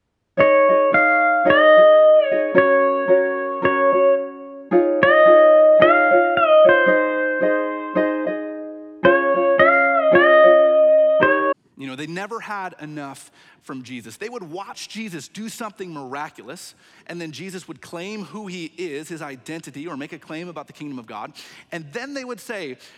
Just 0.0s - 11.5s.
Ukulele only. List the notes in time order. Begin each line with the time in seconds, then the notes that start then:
0.37 D#4 G#4 C#5 D#5
0.69 D#4 G#4 D#5
0.92 D#4 G#4 C#5 D#5
1.45 D#4 G#4 C#5 D#5
1.77 D#4 G#4 D#5
2.31 D#4 G#4 D#5
2.55 C#4 F#4 A#4 C#5
3.08 C#4 F#4 A#4 C#5
3.62 C#4 F#4 A#4 C#5
3.93 C#4 F#4 C#5
4.71 D#4 F4 G#4 C#5
5.02 D#4 F4 C#5
5.26 D#4 F4 G#4 C#5
5.80 D#4 F4 G#4 C#5
6.11 D#4 F4 C#5
6.65 D#4 F4 C#5
6.86 D#4 G#4 C5 D#5
7.41 D#4 G#4 C5 D#5
7.95 D#4 G#4 C5 D#5
8.27 D#4 G#4 D#5
9.03 C#4 F4 G#4 C#5
9.35 C#4 F4 C#5
9.58 C#4 F4 G#4 C#5
10.12 C#4 F4 G#4 C#5
10.43 C#4 F4 C#5
11.20 D#4 G4 A#4 C#5